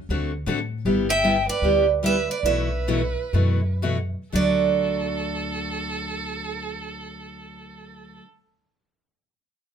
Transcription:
0.09 upright bass D2, steel-string acoustic guitar D3 A3 C4 F#4 A4
0.46 upright bass A2, steel-string acoustic guitar D3 A3 C4 F#4 A4
0.85 upright bass G1, steel-string acoustic guitar G3 B3 E4 G4
1.09 violin E5, steel-string acoustic guitar G5
1.24 steel-string acoustic guitar G3 B3 E4 G4
1.48 violin B4, steel-string acoustic guitar D5
1.62 upright bass D2, steel-string acoustic guitar G3 B3 E4 G4
2.03 steel-string acoustic guitar G3 B3 E4 G4 E5, violin B4
2.30 violin B4, steel-string acoustic guitar D5
2.43 upright bass B1, steel-string acoustic guitar B2 E3 A3 E4 F#4 E5, violin B4
2.88 steel-string acoustic guitar B2 E3 A3 E4 F#4
3.33 upright bass F#2, steel-string acoustic guitar B2 E3 A3 E4 F#4
3.82 steel-string acoustic guitar B2 E3 A3 E4 F#4
4.32 upright bass D2, steel-string acoustic guitar D3 F#3 A3 F#4 D5, violin A4

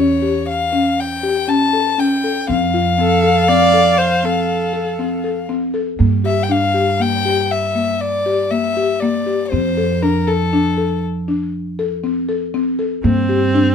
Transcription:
Already playing: upright bass E2, marimba C#4, violin C#5
0.22 marimba G4
0.49 violin F5
0.72 marimba C#4
1.00 violin G5
1.23 marimba G4
1.48 marimba C#4, violin A5
1.73 marimba A4
1.98 marimba C#4, violin G5
2.24 marimba A4
2.48 upright bass F2, marimba C4, violin F5
2.74 marimba F4
2.98 marimba C4, viola A4
3.24 marimba A4
3.48 marimba C4, viola D5
3.74 marimba A4
3.98 viola C5
4.24 marimba C4, viola A4
4.73 marimba A4
4.99 marimba C4
5.24 marimba A4
5.49 marimba C4
5.74 marimba A4
5.99 upright bass G2, marimba A#3
6.24 marimba G4, violin E5
6.43 violin G5
6.49 marimba D4, violin F5
6.74 marimba G4
7.00 marimba A#3, violin G5
7.25 marimba G4
7.51 violin E5
7.75 marimba A#3
8.01 violin D5
8.26 marimba G4
8.51 marimba A#3, violin E5
8.77 marimba G4
9.00 marimba A#3, violin D5
9.26 marimba G4
9.50 upright bass F2, marimba C4, violin C5
9.77 marimba A4
10.02 marimba D4, violin A#4
10.27 violin A4, marimba A4
10.53 marimba D4
10.78 marimba A4
11.28 marimba D4
11.79 marimba A4
12.04 marimba C4
12.29 marimba A4
12.54 marimba C4
12.79 marimba A4
13.04 upright bass G2, marimba A#3, viola C4
13.29 marimba G4
13.54 marimba D4

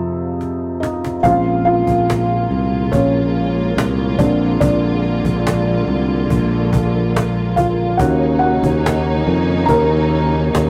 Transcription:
Already playing: felt piano F2 C3 F3 C4 D#4 G#4 A4
0.41 cajon slap
0.80 felt piano D#4 D#5, cajon slap
1.04 cajon slap
1.23 fretless electric bass A#1, string section A#2 F3 G#3 A#3 F4, felt piano C#3 G#3 C4 F4 F5, cajon bass
1.65 felt piano F4 F5
1.86 fretless electric bass A#1, cajon bass
2.10 cajon slap
2.51 fretless electric bass C2
2.92 fretless electric bass A#1, felt piano C#4 C#5, cajon bass
3.77 fretless electric bass C2, cajon slap
4.19 fretless electric bass A#1, felt piano D3 G#3 C4 D4 D5, string section D3, cajon bass
4.60 fretless electric bass A#1, felt piano D4 D5, cajon bass
5.24 fretless electric bass A#1, cajon bass
5.47 cajon slap
5.88 fretless electric bass C2
6.30 fretless electric bass A#1, cajon bass
6.73 cajon bass
7.16 cajon slap
7.56 felt piano F4 F5, cajon bass
7.97 fretless electric bass D#2, string section C#3 D#3 A#3 C#4 D#4, felt piano D#3 A#3 C#4 F#4 F#5, cajon bass
8.39 felt piano F#4 F#5
8.63 fretless electric bass D#2, cajon bass
8.86 cajon slap
9.27 fretless electric bass F2
9.66 fretless electric bass D#2, felt piano A#4 A#5, cajon bass
10.54 fretless electric bass D#2, cajon slap

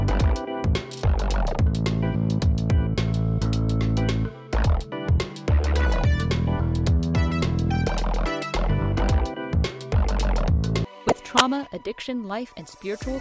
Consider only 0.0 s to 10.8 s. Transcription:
Already playing: ambient pad E3 D4 G4
0.08 wobble bass G1, tonewheel organ C4 E4 G4 B4, cross-stick, closed hi-hat
0.20 wobble bass A1, ambient pad C3 A3, kick, closed hi-hat
0.36 closed hi-hat
0.47 tonewheel organ C4 E4 G4 B4
0.64 fingered electric bass A1, kick
0.75 snare, closed hi-hat
0.91 closed hi-hat
0.93 closed hi-hat
0.97 closed hi-hat
0.99 closed hi-hat
1.01 wobble bass G1, kick, closed hi-hat
1.19 cross-stick, closed hi-hat
1.31 closed hi-hat
1.47 closed hi-hat
1.59 fingered electric bass A1, kick
1.67 cross-stick
1.75 closed hi-hat
1.86 snare, closed hi-hat
2.02 tonewheel organ C4 E4 G4 B4
2.14 fingered electric bass A1
2.30 closed hi-hat
2.42 fingered electric bass A1, ambient pad A4, kick, closed hi-hat
2.58 closed hi-hat
2.70 tonewheel organ C4 E4 G4 B4, kick
2.97 fingered electric bass A1, snare, closed hi-hat
3.14 closed hi-hat
3.41 fingered electric bass A1, cross-stick, closed hi-hat
3.53 closed hi-hat
3.69 closed hi-hat
3.81 snare
3.97 tonewheel organ C4 E4 G4 B4, closed hi-hat
4.09 snare, closed hi-hat
4.25 cross-stick
4.53 wobble bass A1, cross-stick, closed hi-hat
4.64 wobble bass E1, ambient pad D3 G3 E4, kick, closed hi-hat
4.81 closed hi-hat
4.92 tonewheel organ D4 E4 G4 B4
5.08 fingered electric bass E1, kick
5.20 snare, closed hi-hat
5.36 closed hi-hat
5.48 wobble bass D2, kick
5.64 cross-stick, closed hi-hat
5.76 analog synth lead B4, closed hi-hat
5.92 closed hi-hat
6.03 fingered electric bass E1, analog synth lead D5, kick
6.20 cross-stick, closed hi-hat
6.31 snare, closed hi-hat
6.47 tonewheel organ D4 E4 G4 B4
6.59 fingered electric bass E1
6.75 closed hi-hat
6.87 fingered electric bass E2, kick, closed hi-hat
7.03 closed hi-hat
7.14 tonewheel organ D4 E4 G4 B4, analog synth lead E5, kick
7.31 analog synth lead E5
7.42 fingered electric bass E1, snare, closed hi-hat
7.59 closed hi-hat
7.70 analog synth lead G5
7.87 wobble bass E1, analog synth lead G5, cross-stick, closed hi-hat
7.98 closed hi-hat
8.14 closed hi-hat
8.25 tonewheel organ D4 E4 G4 B4, analog synth lead E5, snare
8.42 analog synth lead E5, closed hi-hat
8.54 wobble bass E1, snare, closed hi-hat
8.69 fingered electric bass G1, tonewheel organ D4 E4 G4 B4, cross-stick
8.81 fingered electric bass G1
8.97 wobble bass G1, tonewheel organ C4 E4 G4 B4, cross-stick, closed hi-hat
9.08 wobble bass A1, ambient pad C3 A3 G4, kick, closed hi-hat
9.26 closed hi-hat
9.36 tonewheel organ C4 E4 G4 B4
9.53 fingered electric bass A1, kick
9.64 snare, closed hi-hat
9.81 closed hi-hat
9.92 wobble bass G1, kick
10.08 cross-stick, closed hi-hat
10.20 closed hi-hat
10.36 closed hi-hat
10.48 fingered electric bass A1, kick
10.64 cross-stick, closed hi-hat
10.76 snare, closed hi-hat

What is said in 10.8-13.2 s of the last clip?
with trauma, addiction, life, and spiritual